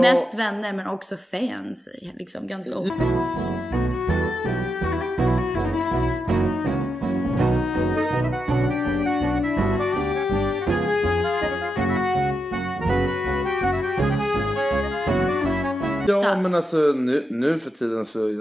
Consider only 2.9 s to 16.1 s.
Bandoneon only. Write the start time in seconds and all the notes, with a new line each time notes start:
7.96 D#4 D#5
8.23 E4 E5
8.32 F#4 F#5
8.70 G4 G5
9.06 F#4 F#5
9.43 E4 E5
9.79 D4 D5
10.16 C#4 C#5
10.34 D4 D5
10.61 F#4 F#5
10.70 G#4 G#5
10.87 G#4 G#5
11.24 F4 F5
11.42 D#4 D#5
11.50 C#4 C#5
11.61 F4 F5
11.80 F#4 F#5
11.89 E4 E5
11.96 F#4 F#5
12.52 F#4 F#5
12.81 A#4 A#5
12.89 B4 B5
13.07 B4 B5
13.45 G4 G5
13.63 F#4 F#5
13.73 E4 E5
13.83 G4 G5
14.02 G#4 G#5
14.10 G4 G5
14.19 G#4 G#5
14.55 C#4 C#5
14.83 D#4 D#5
14.91 F4 F5
15.10 F#4 F#5
15.28 D4 D5
15.44 E4 E5
15.63 C#4 C#5
15.82 E4 E5
16.00 F#4 F#5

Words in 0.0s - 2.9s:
mest vänner men också fans liksom ganska ofta.